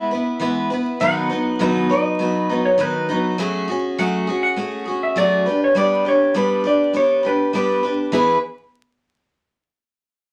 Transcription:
0.00 0.11 G#3 medium
0.00 0.11 B3 medium
0.00 0.12 E4 medium
0.00 0.96 E5 medium
0.11 0.40 B3 soft
0.11 0.40 E4 medium
0.11 0.41 B4 medium
0.40 0.70 E3 medium
0.40 0.70 G#3 medium
0.40 0.71 B3 medium
0.40 0.71 E4 medium
0.40 0.69 B4 medium
0.70 1.00 B3 medium
0.70 1.01 E4 medium
0.70 1.00 B4 medium
1.00 1.30 B2 medium
1.00 1.30 D#3 medium
1.00 1.31 F#3 medium
1.00 1.31 B3 medium
1.00 1.29 D#4 medium
1.00 1.29 B4 medium
1.00 1.67 F#5 loud
1.30 1.59 F#3 soft
1.30 1.60 B3 medium
1.30 1.60 D#4 medium
1.30 1.60 B4 medium
1.59 1.89 B2 medium
1.59 1.90 D#3 medium
1.59 1.90 F#3 medium
1.59 1.90 B3 medium
1.59 1.90 D#4 loud
1.59 1.88 B4 medium
1.67 1.93 E5 loud
1.90 2.18 F#3 soft
1.90 2.19 B3 medium
1.90 2.20 D#4 medium
1.90 2.19 B4 medium
1.90 2.65 D#5 medium
2.19 2.49 F#3 medium
2.19 2.49 B3 medium
2.19 2.49 D#4 medium
2.19 2.48 B4 medium
2.49 2.77 F#3 soft
2.49 2.78 B3 medium
2.49 2.79 D#4 medium
2.49 2.78 B4 medium
2.65 2.80 C#5 medium
2.78 3.08 B2 medium
2.78 3.08 D#3 medium
2.78 3.09 F#3 medium
2.78 3.09 B3 medium
2.78 3.08 D#4 medium
2.78 3.08 B4 medium
2.78 3.24 B4 medium
3.09 3.37 F#3 soft
3.09 3.39 B3 medium
3.09 3.39 D#4 medium
3.09 3.38 B4 medium
3.38 3.68 F#3 medium
3.38 3.68 A3 medium
3.38 3.69 C#4 medium
3.38 3.69 F#4 loud
3.38 3.67 G#4 loud
3.68 3.98 C#4 medium
3.68 3.99 F#4 medium
3.68 3.98 G#4 medium
3.98 4.28 F#3 medium
3.98 4.28 A3 medium
3.98 4.28 C#4 medium
3.98 4.27 F#4 medium
3.98 4.26 G#4 medium
3.98 4.42 F#5 loud
4.27 4.56 C#4 soft
4.27 4.57 F#4 medium
4.27 4.57 G#4 medium
4.43 5.03 F#5 loud
4.56 4.87 A3 medium
4.56 4.87 C#4 medium
4.56 4.87 F#4 medium
4.56 4.84 G#4 medium
4.86 5.16 C#4 soft
4.86 5.17 F#4 soft
4.86 5.16 G#4 medium
5.03 5.18 E5 medium
5.16 5.46 F#3 medium
5.16 5.46 A3 medium
5.16 5.47 C#4 medium
5.16 5.47 F#4 medium
5.16 5.45 G#4 medium
5.16 5.63 D5 loud
5.46 5.75 D4 soft
5.46 5.76 G4 medium
5.46 5.76 B4 medium
5.64 5.77 C#5 medium
5.75 6.05 G3 medium
5.75 6.06 B3 medium
5.75 6.06 D4 medium
5.75 6.05 G4 medium
5.75 6.04 B4 medium
5.75 6.08 D5 loud
6.05 6.34 D4 soft
6.05 6.35 G4 medium
6.05 6.35 B4 medium
6.05 6.37 C#5 medium
6.34 6.65 G3 medium
6.34 6.65 B3 medium
6.34 6.65 D4 medium
6.34 6.64 G4 medium
6.34 6.63 B4 medium
6.34 6.64 B4 medium
6.64 6.93 D4 soft
6.64 6.94 G4 medium
6.64 6.94 B4 medium
6.64 6.96 D5 medium
6.93 7.24 B3 medium
6.93 7.24 D4 medium
6.93 7.24 G4 medium
6.93 7.22 B4 medium
6.93 7.26 C#5 medium
7.23 7.54 D4 soft
7.23 7.54 G4 medium
7.23 7.53 B4 medium
7.23 7.54 B4 medium
7.53 7.83 G3 medium
7.53 7.84 B3 medium
7.53 7.84 D4 medium
7.53 7.83 G4 medium
7.53 7.96 B4 medium
7.53 7.82 B4 medium
7.83 8.13 D4 soft
7.83 8.13 G4 medium
7.83 8.13 B4 medium
8.12 8.36 E3 medium
8.12 8.37 B3 medium
8.12 8.37 E4 medium
8.12 8.37 G#4 medium
8.12 8.41 B4 medium
8.12 8.38 B4 loud

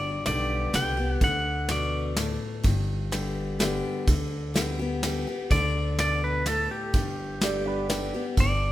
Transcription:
0.00 0.17 G1 medium
0.00 0.69 G2 medium
0.00 0.26 D5 medium
0.26 0.67 B1 medium
0.26 0.71 D3 medium
0.26 0.72 G3 medium
0.26 0.72 B3 medium
0.26 0.72 G4 medium
0.26 0.76 D5 medium
0.26 snare medium
0.26 ride medium
0.73 1.15 C2 medium
0.73 0.97 D3 medium
0.73 0.97 G3 medium
0.73 0.98 B3 medium
0.73 0.96 G4 medium
0.73 1.11 G5 loud
0.73 snare medium
0.73 ride medium
0.97 1.21 B3 soft
0.97 1.20 G4 medium
1.11 1.23 F#5 loud
1.21 2.36 D2 medium
1.21 2.12 D3 medium
1.21 1.72 F#5 loud
1.21 kick loud
1.21 ride medium
1.69 2.15 B2 medium
1.69 2.38 D5 medium
1.69 snare medium
1.69 ride medium
2.16 2.63 A2 medium
2.16 snare medium
2.16 ride medium
2.64 3.80 G1 medium
2.64 3.55 G2 medium
2.64 kick loud
2.64 ride medium
3.12 3.58 D3 medium
3.12 3.58 G3 medium
3.12 3.58 B3 medium
3.12 3.59 G4 medium
3.12 snare medium
3.12 ride medium
3.59 4.05 D3 medium
3.59 4.06 G3 medium
3.59 4.06 B3 medium
3.59 4.06 G4 medium
3.59 snare medium
3.59 ride medium
4.08 5.23 D2 medium
4.08 4.53 D3 medium
4.08 kick loud
4.08 ride medium
4.54 4.78 D3 medium
4.54 4.78 G3 medium
4.54 4.79 B3 medium
4.54 4.78 G4 medium
4.54 snare medium
4.54 ride medium
4.79 5.04 B3 soft
4.79 5.02 G4 medium
5.03 5.27 D3 medium
5.03 5.27 G3 medium
5.03 5.27 B3 medium
5.03 5.26 G4 medium
5.03 snare medium
5.03 ride medium
5.27 5.51 B3 soft
5.27 5.50 G4 medium
5.50 6.66 D2 medium
5.50 6.42 D3 medium
5.50 5.99 D5 medium
5.50 kick loud
5.50 ride medium
5.99 6.44 B2 medium
5.99 6.24 D5 medium
5.99 snare medium
5.99 ride medium
6.24 6.47 B4 medium
6.46 6.92 A2 medium
6.46 6.69 A4 medium
6.46 snare medium
6.46 ride medium
6.71 7.86 G4 medium
6.93 8.09 G1 medium
6.93 7.85 G2 medium
6.93 kick loud
6.93 ride medium
7.41 7.87 D3 medium
7.41 7.87 G3 medium
7.41 7.88 B3 medium
7.41 7.88 G4 medium
7.41 7.66 D5 medium
7.41 snare medium
7.41 ride medium
7.66 8.22 D4 medium
7.66 8.25 B4 medium
7.89 8.13 D3 medium
7.89 8.13 G3 medium
7.89 8.13 B3 medium
7.89 8.13 G4 medium
7.89 snare medium
7.89 ride medium
8.14 8.38 B3 soft
8.14 8.37 G4 medium
8.37 8.72 G1 medium
8.37 8.72 G2 medium
8.37 8.72 D5 medium
8.37 kick loud
8.37 ride medium

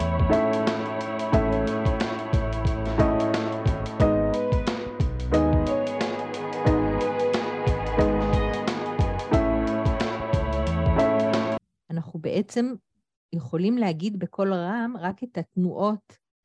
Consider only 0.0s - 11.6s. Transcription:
0.00 0.30 E2 loud
0.00 0.29 A2 loud
0.00 0.30 A3 medium
0.00 3.96 A3 medium
0.00 0.31 C#4 medium
0.00 0.31 E4 medium
0.00 3.96 E4 medium
0.00 3.96 C#5 medium
0.00 0.32 E5 loud
0.00 closed hi-hat medium
0.20 kick medium
0.29 0.94 A2 medium
0.29 0.95 A3 medium
0.29 0.95 C#4 medium
0.29 0.95 E4 medium
0.29 0.96 E5 loud
0.29 closed hi-hat medium
0.53 closed hi-hat medium
0.67 snare loud
0.67 closed hi-hat loud
0.86 closed hi-hat soft
1.01 closed hi-hat medium
1.19 closed hi-hat medium
1.32 1.63 A1 loud
1.32 2.18 A2 loud
1.32 2.19 A3 medium
1.32 2.19 C#4 medium
1.32 2.19 E4 medium
1.32 2.19 E5 loud
1.32 kick loud
1.32 closed hi-hat loud
1.52 closed hi-hat soft
1.67 closed hi-hat medium
1.85 kick loud
1.85 closed hi-hat medium
2.00 snare loud
2.00 closed hi-hat loud
2.19 closed hi-hat soft
2.33 3.15 A1 medium
2.33 kick loud
2.33 closed hi-hat medium
2.53 closed hi-hat soft
2.65 kick medium
2.65 closed hi-hat medium
2.86 snare soft
2.86 closed hi-hat soft
2.98 3.62 A2 medium
2.98 3.62 A3 medium
2.98 3.62 C#4 medium
2.98 3.63 E4 medium
2.98 3.63 D#5 loud
2.98 kick medium
2.98 closed hi-hat medium
3.20 closed hi-hat medium
3.34 snare loud
3.34 closed hi-hat loud
3.52 closed hi-hat soft
3.66 3.83 G#1 medium
3.66 kick loud
3.66 closed hi-hat medium
3.86 closed hi-hat medium
3.99 4.30 G#1 loud
3.99 4.85 G#2 medium
3.99 4.86 G#3 medium
3.99 4.86 B3 medium
3.99 4.86 D#4 medium
3.99 4.86 D#5 loud
3.99 kick loud
3.99 closed hi-hat loud
4.32 4.82 B4 medium
4.32 closed hi-hat medium
4.52 kick loud
4.52 closed hi-hat medium
4.67 snare loud
4.67 closed hi-hat loud
4.86 muted fingered electric bass stroke soft
5.00 5.33 B1 medium
5.00 kick loud
5.00 closed hi-hat medium
5.20 closed hi-hat soft
5.31 5.63 D#2 loud
5.31 6.18 G#2 medium
5.31 9.29 D#3 medium
5.31 6.18 G#3 medium
5.31 6.19 B3 medium
5.31 9.29 B3 medium
5.31 6.19 D#4 medium
5.31 9.29 G#4 loud
5.31 6.19 D#5 loud
5.31 closed hi-hat medium
5.53 kick medium
5.66 5.96 C#5 medium
5.66 closed hi-hat medium
5.87 closed hi-hat medium
6.01 snare loud
6.01 closed hi-hat loud
6.19 closed hi-hat soft
6.34 closed hi-hat medium
6.53 closed hi-hat medium
6.64 6.97 G#1 loud
6.64 7.51 G#2 medium
6.64 7.51 G#3 medium
6.64 7.52 B3 medium
6.64 7.52 D#4 medium
6.64 7.52 D#5 medium
6.64 kick loud
6.64 closed hi-hat loud
6.99 7.49 B4 medium
6.99 closed hi-hat medium
7.19 closed hi-hat medium
7.33 snare loud
7.33 closed hi-hat loud
7.67 8.48 G#1 medium
7.67 kick loud
7.67 closed hi-hat medium
7.86 closed hi-hat soft
7.97 8.84 G#2 medium
7.97 8.84 G#3 medium
7.97 8.85 B3 medium
7.97 8.85 D#4 medium
7.97 8.85 D#5 medium
7.97 kick medium
7.97 closed hi-hat medium
8.20 snare soft
8.33 8.51 D#5 medium
8.33 kick loud
8.33 closed hi-hat medium
8.54 closed hi-hat medium
8.68 snare loud
8.68 closed hi-hat loud
8.86 closed hi-hat soft
8.99 9.17 F#1 medium
8.99 kick loud
8.99 closed hi-hat medium
9.19 closed hi-hat medium
9.31 9.63 A1 loud
9.31 10.18 A2 loud
9.31 10.18 A3 medium
9.31 11.58 A3 medium
9.31 10.19 C#4 medium
9.31 11.58 E4 medium
9.31 10.19 E4 medium
9.31 11.58 C#5 medium
9.31 10.19 E5 loud
9.31 kick loud
9.31 closed hi-hat loud
9.67 closed hi-hat medium
9.85 kick loud
9.85 closed hi-hat medium
10.00 snare loud
10.00 closed hi-hat loud
10.19 muted fingered electric bass stroke soft
10.33 10.63 C#2 medium
10.33 kick loud
10.33 closed hi-hat medium
10.53 closed hi-hat soft
10.67 10.97 E2 loud
10.67 closed hi-hat medium
10.86 kick medium
10.96 11.58 A2 medium
10.96 11.58 A3 medium
10.96 11.58 C#4 medium
10.96 11.58 E4 medium
10.96 11.58 E5 loud
10.96 closed hi-hat medium
11.20 closed hi-hat medium
11.34 snare loud
11.34 closed hi-hat loud
11.52 closed hi-hat soft

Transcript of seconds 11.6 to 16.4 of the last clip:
אנחנו בעצם יכולים להגיד בקול רם רק את התנועות